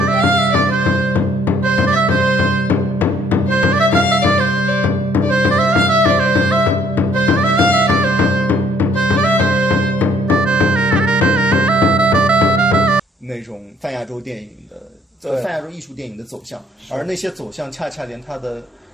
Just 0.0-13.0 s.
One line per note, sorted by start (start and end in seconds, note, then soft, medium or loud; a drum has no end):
0.00 3.00 C3 medium
0.00 3.00 G3 medium
0.00 0.14 D5 medium
0.08 0.24 E5 loud
0.08 frame drum soft
0.15 0.21 G5 medium
0.20 0.51 F5 medium
0.20 0.40 F5 loud
0.20 frame drum medium
0.38 0.56 E5 medium
0.51 0.67 D5 medium
0.51 0.70 D5 medium
0.51 frame drum medium
0.68 1.12 C5 medium
0.68 1.14 C5 medium
0.86 frame drum medium
1.01 frame drum soft
1.16 frame drum medium
1.47 frame drum medium
1.63 1.91 C5 medium
1.63 1.84 C5 medium
1.78 frame drum medium
1.87 1.93 D5 medium
1.92 1.99 E5 medium
1.92 2.09 E5 loud
1.92 frame drum soft
2.08 2.66 C5 medium
2.08 2.67 C5 medium
2.08 frame drum medium
2.24 frame drum soft
2.39 frame drum medium
2.55 frame drum soft
2.70 frame drum medium
3.01 6.65 C3 medium
3.01 6.66 G3 medium
3.01 frame drum medium
3.31 frame drum medium
3.47 3.73 C5 medium
3.47 3.74 C5 medium
3.63 frame drum medium
3.71 3.76 D5 medium
3.71 3.79 D5 medium
3.77 3.91 E5 medium
3.77 3.87 E5 loud
3.77 frame drum soft
3.93 4.23 F5 medium
3.93 4.01 F5 loud
3.93 frame drum medium
4.11 4.17 E5 medium
4.22 4.39 D5 medium
4.22 4.41 D5 medium
4.22 frame drum medium
4.38 4.69 C5 medium
4.38 4.85 C5 medium
4.68 4.84 D5 medium
4.68 frame drum soft
4.84 frame drum medium
5.15 frame drum medium
5.22 5.32 D5 medium
5.30 5.50 C5 medium
5.30 5.62 C5 medium
5.45 frame drum medium
5.51 5.60 D5 medium
5.59 5.74 E5 loud
5.59 5.76 E5 medium
5.59 frame drum soft
5.73 5.88 F5 loud
5.73 5.90 F5 medium
5.73 frame drum medium
5.88 6.07 E5 loud
5.88 6.11 E5 medium
6.05 6.21 D5 medium
6.05 frame drum medium
6.09 6.15 C5 medium
6.09 6.11 D5 medium
6.13 6.21 D5 medium
6.19 6.53 C5 medium
6.19 6.54 C5 medium
6.19 frame drum soft
6.35 frame drum medium
6.52 6.67 E5 medium
6.66 10.27 C3 medium
6.66 10.28 G3 medium
6.66 frame drum medium
6.97 frame drum medium
7.14 7.39 C5 medium
7.14 7.38 C5 medium
7.28 frame drum medium
7.36 7.45 D5 medium
7.36 7.44 D5 medium
7.44 7.59 E5 loud
7.44 7.56 E5 medium
7.44 frame drum soft
7.57 7.86 F5 loud
7.57 7.72 F5 loud
7.57 frame drum medium
7.73 7.87 E5 loud
7.88 8.05 D5 medium
7.88 frame drum medium
8.04 8.49 C5 medium
8.19 frame drum medium
8.34 frame drum soft
8.49 frame drum medium
8.80 frame drum medium
8.94 9.18 C5 medium
8.94 9.17 C5 medium
9.10 frame drum medium
9.17 9.27 D5 medium
9.17 9.26 D5 medium
9.24 9.39 E5 loud
9.24 9.41 E5 medium
9.24 frame drum soft
9.39 9.96 C5 medium
9.39 10.00 C5 medium
9.39 frame drum medium
9.71 frame drum medium
10.01 frame drum medium
10.29 13.00 C3 medium
10.29 13.00 G3 medium
10.29 10.44 D5 medium
10.29 frame drum medium
10.45 10.78 C5 medium
10.60 frame drum medium
10.76 10.92 A#4 medium
10.91 10.97 A4 medium
10.91 frame drum medium
10.96 11.01 G4 medium
10.96 11.06 A4 medium
11.07 11.20 A#4 loud
11.07 frame drum soft
11.21 11.38 C5 loud
11.21 frame drum medium
11.37 11.54 A#4 medium
11.52 11.70 C5 loud
11.52 frame drum medium
11.68 11.97 E5 loud
11.82 frame drum medium
11.99 12.12 E5 loud
11.99 frame drum soft
12.12 12.27 D5 loud
12.12 frame drum medium
12.29 12.56 E5 loud
12.41 frame drum medium
12.58 12.71 F5 loud
12.71 12.90 E5 loud
12.71 frame drum medium
12.87 13.00 D5 loud
12.87 frame drum soft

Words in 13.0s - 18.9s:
那种泛亚洲电影的泛亚洲艺术电影的走向，而那些走向恰恰连它的